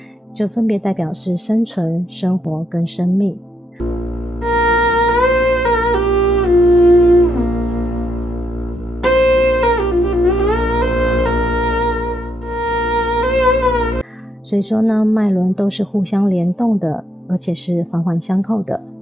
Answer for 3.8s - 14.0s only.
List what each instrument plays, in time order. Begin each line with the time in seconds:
Already playing: double bass A#1
4.44 horsehead fiddle A#4
4.96 double bass A#1
5.09 horsehead fiddle C5
5.65 horsehead fiddle A#4
5.94 horsehead fiddle G4
6.46 horsehead fiddle F4
7.37 horsehead fiddle A#3
8.84 double bass A#1
9.03 horsehead fiddle C5
9.63 horsehead fiddle A#4
9.79 horsehead fiddle G4
9.92 horsehead fiddle F4
10.03 horsehead fiddle G4
10.13 horsehead fiddle F4
10.24 horsehead fiddle G4
10.39 horsehead fiddle A#4
10.82 horsehead fiddle C5
11.26 horsehead fiddle A#4
12.46 horsehead fiddle A#4
12.71 double bass A#1
13.23 horsehead fiddle C5
13.62 horsehead fiddle A#4
13.95 horsehead fiddle C5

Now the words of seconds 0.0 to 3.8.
就分别代表是生存、生活跟生命。